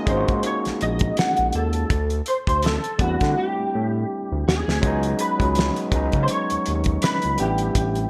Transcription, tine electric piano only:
0.00 0.06 G#3 loud
0.00 0.07 A#3 medium
0.00 0.08 C#4 medium
0.00 0.09 D#4 medium
0.00 0.17 F#4 loud
0.00 1.92 G#4 medium
0.06 1.24 G#3 medium
0.06 1.25 A#3 medium
0.06 1.25 C#4 medium
0.06 1.26 D#4 medium
0.11 0.16 F4 medium
0.17 1.30 F#4 medium
2.98 4.17 G3 medium
2.98 4.18 A3 medium
2.98 4.18 C4 medium
2.98 4.19 D4 medium
3.03 4.19 E4 medium
4.82 5.27 F#3 loud
4.82 5.27 G#3 medium
4.82 5.28 B3 medium
4.82 5.29 C#4 medium
4.86 5.29 D#4 loud
5.38 5.82 F#3 medium
5.38 5.83 G#3 medium
5.38 5.83 B3 medium
5.38 5.84 C#4 medium
5.43 5.85 F#4 medium
5.91 7.10 F#3 medium
5.91 7.10 G#3 medium
5.91 7.11 B3 medium
5.91 7.11 C#4 medium
5.96 7.12 D#4 medium
7.37 8.09 G3 medium
7.37 8.09 A3 medium
7.37 8.09 B3 medium
7.37 8.09 D4 medium
7.42 8.09 E4 medium

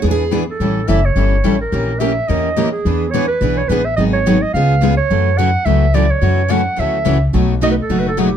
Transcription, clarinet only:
0.00 0.20 C#5 medium
0.50 0.90 A4 medium
0.88 1.07 E5 medium
1.05 1.60 C#5 medium
1.61 2.01 A#4 medium
1.99 2.30 E5 loud
2.28 2.71 D#5 medium
2.72 3.12 G#4 medium
3.11 3.27 C#5 medium
3.27 3.59 B4 medium
3.57 3.70 C#5 medium
3.68 3.87 B4 medium
3.85 3.96 E5 medium
3.96 4.04 D#5 medium
4.13 4.44 C#5 medium
4.42 4.53 D#5 medium
4.53 4.95 F5 medium
4.97 5.39 C#5 medium
5.38 5.67 F#5 loud
5.65 5.96 E5 medium
5.94 6.12 D5 medium
6.11 6.52 C#5 medium
6.51 6.81 F#5 loud
6.80 7.23 E5 medium
7.63 7.67 D#5 loud
7.72 7.76 B4 medium
7.82 8.01 A4 medium
8.00 8.08 B4 medium
8.08 8.17 A4 medium
8.20 8.30 G#4 medium
8.29 8.36 G4 medium

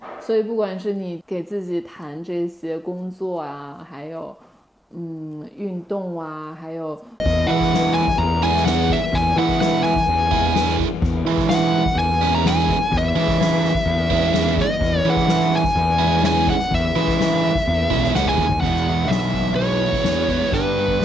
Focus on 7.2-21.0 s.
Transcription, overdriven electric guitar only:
7.50 7.72 E3 medium
7.50 7.73 G#3 medium
7.50 7.73 B3 medium
7.50 7.73 E4 loud
7.73 8.03 E3 medium
7.73 8.04 G#3 medium
7.73 8.04 B3 medium
7.73 8.04 E4 medium
8.42 8.66 E3 medium
8.42 8.66 G#3 medium
8.42 8.66 B3 medium
8.42 8.66 E4 loud
8.67 8.98 E3 medium
8.67 8.98 G#3 medium
8.67 8.98 B3 medium
8.67 8.98 E4 medium
9.39 9.60 E3 medium
9.39 9.61 G#3 medium
9.39 9.61 B3 medium
9.39 9.61 E4 loud
9.61 9.92 E3 medium
9.61 9.92 G#3 medium
9.61 9.93 B3 medium
9.61 9.93 E4 medium
10.31 10.53 E3 medium
10.31 10.54 G#3 medium
10.31 10.55 B3 medium
10.31 10.54 E4 loud
10.54 10.86 E3 medium
10.54 10.86 G#3 medium
10.54 10.87 B3 medium
10.54 10.86 E4 medium
11.27 11.49 E3 medium
11.27 11.50 G#3 medium
11.27 11.50 C#4 medium
11.27 11.50 E4 loud
11.50 11.81 E3 medium
11.50 11.82 G#3 medium
11.50 11.81 C#4 medium
11.50 11.81 E4 medium
12.21 12.43 E3 medium
12.21 12.44 G#3 medium
12.21 12.45 C#4 medium
12.21 12.45 E4 medium
12.44 12.75 E3 medium
12.44 12.76 G#3 medium
12.44 12.76 C#4 medium
12.44 12.76 E4 medium
13.16 13.38 E3 medium
13.16 13.38 G#3 medium
13.16 13.39 C#4 loud
13.16 13.39 E4 medium
13.39 13.70 E3 medium
13.39 13.70 G#3 medium
13.39 13.70 C#4 medium
13.39 13.71 E4 medium
14.10 14.32 E3 medium
14.10 14.33 G#3 medium
14.10 14.33 C#4 medium
14.10 14.33 E4 loud
14.34 14.65 E3 medium
14.34 14.65 G#3 medium
14.34 14.65 C#4 medium
14.34 14.65 E4 medium
15.05 15.28 E3 medium
15.05 15.28 G#3 medium
15.05 15.28 C#4 medium
15.05 15.28 E4 loud
15.29 15.60 E3 medium
15.29 15.60 G#3 medium
15.29 15.60 C#4 medium
15.29 15.60 E4 medium
15.99 16.21 E3 medium
15.99 16.22 G#3 medium
15.99 16.22 C#4 medium
15.99 16.22 E4 loud
16.23 16.54 E3 medium
16.23 16.54 G#3 medium
16.23 16.54 C#4 medium
16.23 16.54 E4 medium
16.96 17.18 E3 medium
16.96 17.18 G#3 medium
16.96 17.18 C#4 loud
16.96 17.19 E4 loud
17.19 17.50 E3 medium
17.19 17.50 G#3 medium
17.19 17.50 C#4 medium
17.19 17.50 E4 medium
17.90 18.14 E3 medium
17.90 18.14 G#3 medium
17.90 18.14 C#4 medium
17.90 18.14 E4 loud
18.15 18.45 E3 medium
18.15 18.45 G#3 medium
18.15 18.45 C#4 medium
18.15 18.46 E4 medium
18.63 19.09 E2 medium
18.63 19.10 B2 medium
18.63 18.89 E3 medium
18.63 18.89 G#3 medium
18.63 18.89 B3 medium
18.63 18.88 E4 medium
18.89 19.10 E3 medium
18.89 19.10 G#3 medium
18.89 19.12 B3 medium
18.89 19.12 E4 medium
19.11 19.59 E3 medium
19.11 19.59 G#3 medium
19.11 19.60 B3 medium
19.11 19.60 E4 medium
19.59 20.05 E2 medium
19.59 20.06 B2 medium
19.59 19.84 E3 medium
19.59 19.84 G#3 medium
19.59 19.82 B3 medium
19.59 19.82 E4 medium
19.83 20.04 E3 medium
19.83 20.06 G#3 medium
19.83 20.06 B3 medium
19.83 20.07 E4 medium
20.05 20.31 E3 medium
20.05 20.30 G#3 medium
20.05 20.29 B3 medium
20.05 20.28 E4 medium
20.29 20.52 E3 medium
20.29 20.52 G#3 medium
20.29 20.51 B3 medium
20.29 20.51 E4 medium
20.51 20.99 G2 medium
20.51 21.00 D3 medium
20.51 20.79 G3 medium
20.51 20.77 B3 medium
20.51 20.78 D4 medium
20.51 20.76 G4 medium
20.77 20.98 G3 medium
20.77 21.00 B3 medium
20.77 21.01 D4 medium
20.77 21.01 G4 medium
21.00 21.04 G3 medium
21.00 21.04 B3 medium

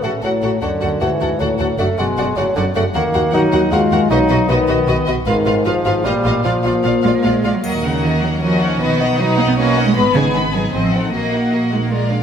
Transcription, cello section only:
0.03 0.11 A2 medium
0.23 0.31 A2 medium
0.42 0.50 A2 soft
0.62 0.70 D2 medium
0.82 0.90 D2 soft
1.01 1.09 D2 medium
1.21 1.29 D2 soft
1.40 1.48 D2 medium
1.60 1.67 D2 medium
1.79 1.87 F#2 medium
1.98 2.06 F#2 medium
2.17 2.25 F#2 medium
2.37 2.44 F#2 medium
2.57 2.64 F#2 medium
2.75 2.83 F#2 medium
2.95 3.02 D#2 medium
3.14 3.22 D#2 medium
3.33 3.41 D#2 medium
3.52 3.60 D#2 medium
3.72 3.79 D#2 medium
3.91 3.99 D#2 medium
4.10 4.18 B2 medium
4.29 4.37 B2 medium
4.49 4.57 B2 medium
4.68 4.76 B2 medium
4.87 4.95 B2 medium
5.07 5.15 B2 medium
5.26 5.34 G#2 medium
5.45 5.53 G#2 medium
5.65 5.73 G#2 medium
5.84 5.92 G#2 medium
6.04 6.12 A2 medium
6.25 6.32 A2 medium
6.45 6.53 A#2 medium
6.64 6.72 A#2 medium
6.84 6.92 A#2 medium
7.03 7.11 A#2 medium
7.03 7.08 G#3 medium
7.15 7.24 A#3 medium
7.24 7.32 A#2 medium
7.24 7.54 G#3 medium
7.44 7.52 A#2 soft
7.55 7.62 F#3 medium
7.63 7.71 F#3 medium
7.83 8.02 C#3 medium
8.02 8.22 D#3 medium
8.21 8.41 F#3 medium
8.41 8.79 F3 medium
8.80 9.18 D#3 medium
9.18 9.38 F#3 medium
9.37 9.41 A#3 medium
9.48 9.52 B3 medium
9.57 9.85 A#3 medium
9.86 9.90 G#3 medium
9.95 10.03 G#3 loud
10.14 10.22 C#3 medium
10.34 10.42 D#3 medium
10.53 10.61 F#3 medium
10.73 11.02 F3 medium
11.04 11.13 D#3 medium
11.12 11.70 A#3 medium
11.71 11.75 G#3 medium
11.82 11.91 A#3 medium
11.91 12.20 G#3 medium

